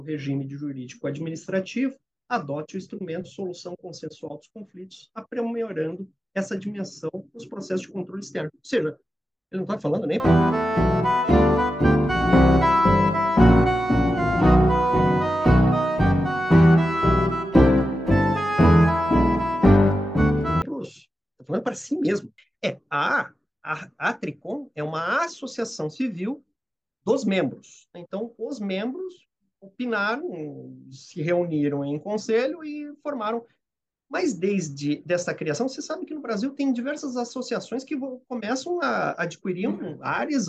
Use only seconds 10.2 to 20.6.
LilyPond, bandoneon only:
\new Staff \with { instrumentName = "Bandoneon" } { \time 4/4 \key b \phrygian \tempo 4 = 115 << { b'8 a'4 b'16. e''32 d''8 b'8 g''8 fis''8~ | fis''8 e''4 e''8 fis''8 fis''4 f''8 | dis''8 b'4 dis''8 fis''8 dis''8 g''8 fis''8~ | fis''8 e''4 e''8 g''8 r8 a''8 gis''8~ |
gis''8 e''4 e''8 g''8 r8 fis''8 e''8 | } \\ { b8 a4 b8 d'8 b8 g'8 fis'8~ | fis'8 e'4 e'8 fis'8 fis'4 f'8 | dis'8 b4 dis'8 fis'8 dis'8 g'8 fis'8~ | fis'8 e'4 e'8 g'8 r8 a'8 gis'8~ |
gis'8 e'4 e'8 g'8 r8 fis'8 e'8 | } >> }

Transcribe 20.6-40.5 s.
para os. Está falando para si mesmo. É, a, a, a Tricom é uma associação civil dos membros. Então, os membros opinaram, se reuniram em conselho e formaram. Mas desde dessa criação, você sabe que no Brasil tem diversas associações que começam a adquirir áreas